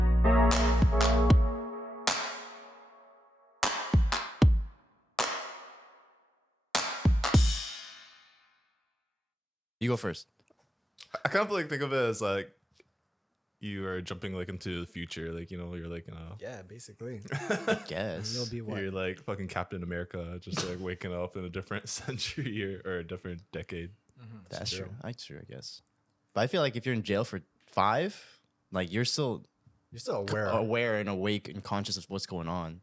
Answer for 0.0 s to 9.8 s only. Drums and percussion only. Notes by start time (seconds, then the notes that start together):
0.52 clap
0.82 kick
1.02 clap
1.30 kick
2.08 clap
3.64 clap
3.94 kick
4.13 clap
4.42 kick
5.20 clap
6.76 clap
7.05 kick
7.25 clap
7.34 kick, crash